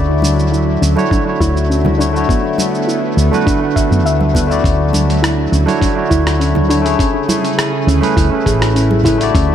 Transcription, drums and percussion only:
0.22 high conga medium
0.22 shaker medium
0.39 shaker soft
0.54 shaker soft
0.83 shaker medium
0.97 high conga medium
0.97 shaker soft
1.11 kick loud
1.11 shaker soft
1.41 kick medium
1.41 shaker medium
1.57 shaker soft
1.72 shaker soft
1.85 high conga medium
1.85 low conga medium
2.01 shaker medium
2.16 shaker soft
2.29 kick loud
2.29 shaker soft
2.58 high conga medium
2.58 shaker medium
2.75 shaker soft
2.89 shaker soft
3.18 shaker medium
3.33 high conga medium
3.33 shaker soft
3.47 kick loud
3.47 shaker soft
3.76 kick loud
3.76 shaker medium
3.92 shaker soft
4.06 shaker soft
4.21 high conga medium
4.35 kick medium
4.35 low conga medium
4.35 shaker medium
4.51 shaker soft
4.64 kick loud
4.64 open hi-hat soft
4.64 shaker soft
4.93 open hi-hat soft
4.93 high conga medium
4.93 shaker medium
5.10 open hi-hat soft
5.10 shaker soft
5.24 cross-stick medium
5.24 open hi-hat soft
5.24 shaker soft
5.53 shaker medium
5.67 open hi-hat soft
5.67 high conga medium
5.67 shaker soft
5.82 kick loud
5.82 open hi-hat soft
5.82 shaker soft
6.11 kick medium
6.11 shaker medium
6.27 cross-stick medium
6.27 open hi-hat soft
6.27 shaker soft
6.41 open hi-hat soft
6.41 shaker soft
6.55 high conga medium
6.55 low conga medium
6.70 open hi-hat soft
6.70 shaker medium
6.86 open hi-hat soft
6.86 shaker soft
6.99 kick loud
6.99 open hi-hat medium
6.99 shaker soft
7.29 open hi-hat soft
7.29 high conga medium
7.29 shaker medium
7.45 open hi-hat soft
7.45 shaker soft
7.59 cross-stick medium
7.59 open hi-hat medium
7.59 shaker soft
7.88 open hi-hat soft
7.88 shaker medium
8.02 open hi-hat soft
8.02 high conga medium
8.02 shaker soft
8.17 kick loud
8.17 open hi-hat medium
8.17 shaker soft
8.46 kick medium
8.46 open hi-hat soft
8.46 shaker medium
8.62 cross-stick medium
8.62 open hi-hat soft
8.62 shaker soft
8.76 open hi-hat soft
8.76 shaker soft
8.91 high conga medium
9.04 kick medium
9.04 open hi-hat soft
9.04 low conga medium
9.04 shaker medium
9.21 open hi-hat soft
9.21 shaker soft
9.35 kick loud
9.35 open hi-hat medium
9.35 shaker soft

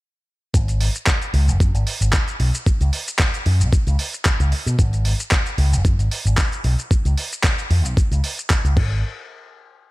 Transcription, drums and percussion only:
0.54 kick loud
0.54 closed hi-hat medium
0.54 shaker medium
0.68 closed hi-hat soft
0.68 shaker soft
0.81 open hi-hat loud
0.95 closed hi-hat soft
0.95 shaker medium
1.07 kick loud
1.07 clap loud
1.07 closed hi-hat medium
1.07 shaker medium
1.22 closed hi-hat soft
1.22 shaker soft
1.34 open hi-hat medium
1.48 closed hi-hat soft
1.48 shaker medium
1.60 kick loud
1.60 closed hi-hat medium
1.60 shaker medium
1.75 closed hi-hat soft
1.75 shaker soft
1.87 open hi-hat loud
2.01 closed hi-hat soft
2.01 shaker medium
2.13 kick loud
2.13 clap loud
2.13 closed hi-hat medium
2.13 shaker medium
2.28 closed hi-hat soft
2.28 shaker soft
2.40 open hi-hat medium
2.54 closed hi-hat soft
2.54 shaker medium
2.66 kick loud
2.66 closed hi-hat medium
2.66 shaker medium
2.81 closed hi-hat soft
2.81 shaker soft
2.93 open hi-hat loud
3.07 closed hi-hat soft
3.07 shaker medium
3.19 kick loud
3.19 clap loud
3.19 closed hi-hat medium
3.19 shaker medium
3.34 closed hi-hat soft
3.34 shaker soft
3.46 open hi-hat medium
3.60 closed hi-hat soft
3.60 shaker medium
3.72 kick loud
3.72 closed hi-hat medium
3.72 shaker medium
3.87 closed hi-hat soft
3.87 shaker soft
3.99 open hi-hat loud
4.13 closed hi-hat soft
4.13 shaker medium
4.25 kick loud
4.25 clap loud
4.25 closed hi-hat medium
4.25 shaker medium
4.40 closed hi-hat soft
4.40 shaker soft
4.52 open hi-hat loud
4.66 closed hi-hat soft
4.66 shaker medium
4.79 kick loud
4.79 closed hi-hat medium
4.79 shaker medium
4.93 closed hi-hat soft
4.93 shaker soft
5.05 open hi-hat loud
5.19 closed hi-hat soft
5.19 shaker medium
5.31 kick loud
5.31 clap loud
5.31 closed hi-hat medium
5.31 shaker medium
5.46 closed hi-hat soft
5.46 shaker soft
5.58 open hi-hat loud
5.73 closed hi-hat soft
5.73 shaker medium
5.85 kick loud
5.85 closed hi-hat medium
5.85 shaker medium
5.99 closed hi-hat soft
5.99 shaker soft
6.11 open hi-hat loud
6.26 closed hi-hat soft
6.26 shaker medium
6.37 kick loud
6.37 clap loud
6.37 closed hi-hat medium
6.37 shaker medium
6.52 closed hi-hat soft
6.52 shaker soft
6.64 open hi-hat loud
6.79 closed hi-hat soft
6.79 shaker medium
6.91 kick loud
6.91 closed hi-hat medium
6.91 shaker medium
7.05 closed hi-hat soft
7.05 shaker soft
7.17 open hi-hat loud
7.32 closed hi-hat soft
7.32 shaker medium
7.44 kick loud
7.44 clap loud
7.44 closed hi-hat medium
7.44 shaker medium
7.58 closed hi-hat soft
7.58 shaker soft
7.71 open hi-hat loud
7.85 closed hi-hat soft
7.85 shaker medium
7.97 kick loud
7.97 closed hi-hat medium
7.97 shaker medium
8.12 closed hi-hat soft
8.12 shaker soft
8.24 open hi-hat loud
8.38 closed hi-hat soft
8.38 shaker medium
8.50 kick loud
8.50 clap loud
8.50 closed hi-hat medium
8.50 shaker medium
8.65 closed hi-hat soft
8.65 shaker soft
8.77 kick loud
8.77 crash medium

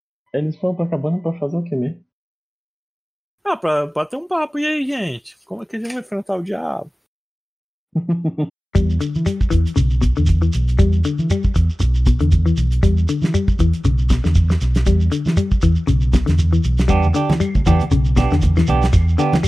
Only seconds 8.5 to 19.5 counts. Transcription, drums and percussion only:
8.76 kick medium
8.76 closed hi-hat medium
8.76 shekere medium
8.90 shekere soft
9.01 closed hi-hat soft
9.01 shekere medium
9.15 shekere soft
9.26 closed hi-hat medium
9.26 shekere medium
9.41 kick medium
9.41 shekere soft
9.51 kick soft
9.51 closed hi-hat soft
9.51 shekere medium
9.66 closed hi-hat soft
9.66 shekere soft
9.76 closed hi-hat medium
9.76 shekere medium
9.91 shekere soft
10.02 kick medium
10.02 closed hi-hat soft
10.02 shekere medium
10.16 shekere soft
10.26 kick medium
10.26 closed hi-hat medium
10.26 shekere medium
10.42 shekere soft
10.53 closed hi-hat soft
10.53 shekere medium
10.68 closed hi-hat soft
10.68 shekere soft
10.79 kick medium
10.79 closed hi-hat medium
10.79 shekere medium
10.93 shekere soft
11.04 closed hi-hat soft
11.04 shekere medium
11.19 shekere soft
11.30 closed hi-hat medium
11.30 shekere medium
11.43 kick medium
11.43 shekere soft
11.55 kick soft
11.55 closed hi-hat soft
11.55 shekere medium
11.70 shekere soft
11.80 closed hi-hat medium
11.80 shekere medium
11.95 shekere soft
12.06 kick medium
12.06 closed hi-hat soft
12.06 shekere medium
12.20 closed hi-hat soft
12.20 shekere soft
12.31 kick medium
12.31 closed hi-hat soft
12.31 shekere medium
12.47 shekere soft
12.57 closed hi-hat soft
12.57 shekere medium
12.71 closed hi-hat soft
12.71 shekere soft
12.83 kick medium
12.83 closed hi-hat medium
12.83 shekere medium
12.97 shekere soft
13.08 closed hi-hat soft
13.08 shekere medium
13.22 snare medium
13.22 shekere soft
13.34 closed hi-hat medium
13.34 shekere medium
13.48 kick medium
13.48 shekere soft
13.59 kick medium
13.59 closed hi-hat soft
13.59 shekere medium
13.73 closed hi-hat soft
13.73 shekere soft
13.84 closed hi-hat medium
13.84 shekere medium
13.98 shekere soft
14.10 kick medium
14.10 snare medium
14.10 closed hi-hat soft
14.10 shekere medium
14.24 snare medium
14.24 shekere soft
14.35 kick medium
14.35 closed hi-hat medium
14.35 shekere medium
14.50 snare medium
14.50 shekere soft
14.61 snare soft
14.61 closed hi-hat soft
14.61 shekere medium
14.75 snare medium
14.75 closed hi-hat soft
14.75 shekere soft
14.86 kick medium
14.86 closed hi-hat medium
14.86 shekere medium
15.00 shekere soft
15.12 closed hi-hat soft
15.12 shekere medium
15.25 snare medium
15.25 shekere soft
15.37 closed hi-hat medium
15.37 shekere medium
15.51 kick medium
15.51 shekere soft
15.62 kick medium
15.62 closed hi-hat soft
15.62 shekere medium
15.76 shekere soft
15.87 closed hi-hat medium
15.87 shekere medium
16.01 shekere soft
16.13 kick medium
16.13 snare medium
16.13 closed hi-hat soft
16.13 shekere medium
16.27 snare medium
16.27 closed hi-hat soft
16.27 shekere soft
16.39 closed hi-hat medium
16.39 shekere medium
16.53 shekere soft
16.64 closed hi-hat soft
16.64 shekere medium
16.78 snare medium
16.78 closed hi-hat soft
16.78 shekere soft
16.88 kick medium
16.88 closed hi-hat medium
16.88 claves soft
16.88 shekere medium
17.03 high conga medium
17.03 shekere soft
17.14 closed hi-hat soft
17.14 shekere medium
17.30 snare medium
17.30 high conga medium
17.30 shekere soft
17.40 closed hi-hat medium
17.40 claves medium
17.40 shekere medium
17.55 kick medium
17.55 high conga medium
17.55 shekere soft
17.66 kick medium
17.66 closed hi-hat soft
17.66 high conga medium
17.66 claves medium
17.66 shekere medium
17.80 closed hi-hat soft
17.80 high conga medium
17.80 shekere soft
17.91 closed hi-hat medium
17.91 shekere medium
18.05 shekere soft
18.17 kick medium
18.17 snare medium
18.17 closed hi-hat soft
18.17 high conga medium
18.17 claves medium
18.17 shekere medium
18.31 snare medium
18.31 shekere soft
18.41 kick medium
18.41 closed hi-hat medium
18.41 high conga medium
18.41 shekere medium
18.56 snare medium
18.56 claves medium
18.56 shekere soft
18.67 closed hi-hat soft
18.67 high conga medium
18.67 shekere medium
18.82 snare medium
18.82 closed hi-hat soft
18.82 shekere soft
18.93 kick medium
18.93 closed hi-hat medium
18.93 claves medium
18.93 shekere medium
19.08 shekere soft
19.19 closed hi-hat soft
19.19 shekere medium
19.33 snare medium
19.33 high conga medium
19.33 shekere soft
19.44 closed hi-hat medium
19.44 claves medium
19.44 shekere medium

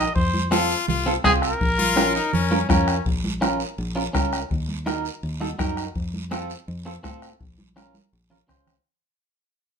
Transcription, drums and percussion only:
0.15 bombo low medium
0.15 high conga soft
0.15 long guiro medium
0.34 high conga medium
0.52 bombo rim medium
0.52 high conga medium
0.52 short guiro medium
0.70 short guiro medium
0.88 high conga soft
0.88 low conga medium
0.88 long guiro medium
1.24 bombo low medium
1.24 bombo rim medium
1.24 high conga medium
1.24 short guiro medium
1.42 bombo rim medium
1.42 short guiro medium
1.61 bombo low medium
1.61 high conga soft
1.61 long guiro medium
1.79 high conga medium
1.97 bombo rim medium
1.97 high conga medium
1.97 short guiro medium
2.15 short guiro medium
2.33 high conga soft
2.33 low conga medium
2.33 long guiro medium
2.51 high conga medium
2.69 bombo low medium
2.69 bombo rim medium
2.69 high conga medium
2.69 short guiro medium
2.88 bombo rim medium
2.88 short guiro medium
3.06 bombo low medium
3.06 high conga soft
3.06 long guiro medium
3.24 high conga medium
3.42 bombo rim medium
3.42 high conga medium
3.42 short guiro medium
3.60 short guiro medium
3.78 high conga soft
3.78 long guiro medium
4.14 bombo low medium
4.14 bombo rim medium
4.14 high conga medium
4.14 short guiro medium
4.33 bombo rim medium
4.33 short guiro medium
4.50 bombo low medium
4.50 high conga soft
4.50 long guiro medium
4.68 high conga medium
4.86 bombo rim medium
4.86 high conga medium
4.86 short guiro medium
5.05 short guiro medium
5.23 high conga soft
5.23 long guiro medium
5.41 high conga medium
5.59 bombo low medium
5.59 bombo rim medium
5.59 high conga medium
5.59 short guiro medium
5.77 bombo rim medium
5.77 short guiro medium
5.95 bombo low medium
5.95 high conga soft
5.95 long guiro medium
6.14 high conga medium
6.31 bombo rim medium
6.31 high conga medium
6.31 short guiro medium
6.50 short guiro medium
6.68 high conga soft
6.68 long guiro medium
7.04 bombo low medium
7.04 bombo rim medium
7.04 high conga medium
7.04 short guiro medium
7.22 bombo rim medium
7.22 short guiro medium
7.40 bombo low medium
7.40 high conga soft
7.40 long guiro medium
7.58 high conga medium
7.76 bombo rim medium
7.76 high conga medium
7.76 short guiro medium
7.94 high conga medium
7.94 short guiro medium
8.13 long guiro medium
8.31 low conga medium
8.49 bombo low medium
8.49 bombo rim medium
8.49 low conga medium
8.49 short guiro medium
8.67 bombo rim medium
8.67 low conga medium
8.67 short guiro medium

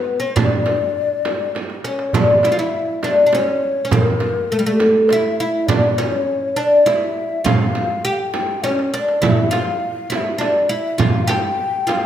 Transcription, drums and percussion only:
0.07 darbuka ka soft
0.37 frame drum medium
0.37 darbuka dum medium
0.66 darbuka tek medium
0.66 frame drum medium
1.25 darbuka tek medium
1.25 frame drum medium
1.41 darbuka ka soft
1.55 darbuka tek medium
1.55 frame drum medium
1.70 darbuka ka medium
1.84 darbuka tek medium
1.99 darbuka ka medium
2.13 darbuka dum medium
2.13 frame drum medium
2.43 darbuka tek medium
2.43 frame drum medium
3.03 darbuka tek medium
3.03 frame drum medium
3.18 darbuka ka soft
3.33 darbuka tek medium
3.33 frame drum medium
3.63 darbuka ka soft
3.91 frame drum medium
3.91 darbuka dum medium
4.20 darbuka tek medium
4.20 frame drum medium
4.80 darbuka tek medium
4.80 frame drum medium
4.95 darbuka ka soft
5.09 darbuka tek medium
5.09 frame drum medium
5.68 darbuka dum medium
5.68 frame drum medium
5.98 darbuka tek medium
5.98 frame drum medium
6.57 darbuka tek medium
6.72 darbuka ka soft
6.87 darbuka tek medium
6.87 frame drum medium
7.16 darbuka ka soft
7.46 darbuka dum medium
7.46 frame drum medium
7.75 darbuka tek medium
7.75 frame drum medium
8.34 darbuka tek medium
8.34 frame drum medium
8.50 darbuka ka soft
8.64 darbuka tek soft
8.64 frame drum medium
8.79 darbuka ka medium
8.94 darbuka tek medium
9.08 darbuka ka medium
9.23 frame drum medium
9.23 darbuka dum medium
9.53 darbuka tek medium
9.53 frame drum medium
10.12 darbuka tek medium
10.12 frame drum medium
10.41 darbuka tek medium
10.41 frame drum medium
10.72 darbuka ka soft
10.99 frame drum medium
10.99 darbuka dum medium
11.29 darbuka tek medium
11.29 frame drum medium
11.88 darbuka tek medium
11.88 frame drum medium

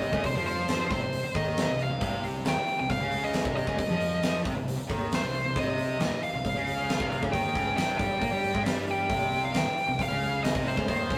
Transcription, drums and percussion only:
0.02 open hi-hat medium
0.13 kick loud
0.24 kick medium
0.24 open hi-hat medium
0.46 open hi-hat medium
0.68 snare loud
0.68 open hi-hat medium
0.91 kick loud
0.91 open hi-hat medium
1.13 open hi-hat medium
1.35 kick loud
1.35 open hi-hat soft
1.57 snare loud
1.57 open hi-hat medium
1.79 open hi-hat soft
2.01 kick loud
2.01 open hi-hat medium
2.24 open hi-hat soft
2.45 snare loud
2.45 open hi-hat medium
2.67 open hi-hat soft
2.90 kick medium
2.90 open hi-hat medium
3.12 open hi-hat medium
3.33 snare loud
3.33 open hi-hat medium
3.45 kick loud
3.57 open hi-hat medium
3.67 kick loud
3.78 kick medium
3.78 open hi-hat medium
4.01 open hi-hat medium
4.23 snare loud
4.23 open hi-hat medium
4.45 kick loud
4.45 open hi-hat medium
4.68 open hi-hat medium
4.90 kick medium
4.90 open hi-hat medium
5.12 snare loud
5.12 open hi-hat medium
5.34 open hi-hat soft
5.56 kick medium
5.56 open hi-hat medium
5.78 open hi-hat soft
6.00 snare medium
6.00 open hi-hat medium
6.23 open hi-hat soft
6.45 kick medium
6.45 open hi-hat medium
6.67 open hi-hat soft
6.89 snare loud
6.89 open hi-hat medium
7.00 kick medium
7.12 open hi-hat soft
7.23 kick medium
7.34 kick medium
7.34 open hi-hat medium
7.55 kick medium
7.55 open hi-hat soft
7.78 snare loud
7.78 open hi-hat medium
7.99 kick loud
7.99 open hi-hat medium
8.22 kick medium
8.22 open hi-hat medium
8.44 open hi-hat soft
8.55 kick medium
8.66 snare loud
8.66 open hi-hat medium
8.88 open hi-hat medium
9.10 kick loud
9.10 open hi-hat medium
9.32 open hi-hat medium
9.54 snare loud
9.54 open hi-hat medium
9.78 open hi-hat medium
9.99 kick medium
9.99 open hi-hat medium
10.22 open hi-hat soft
10.44 snare loud
10.44 open hi-hat medium
10.55 kick loud
10.67 open hi-hat soft
10.77 kick medium
10.88 kick medium
10.88 open hi-hat medium
11.10 kick medium
11.10 open hi-hat medium

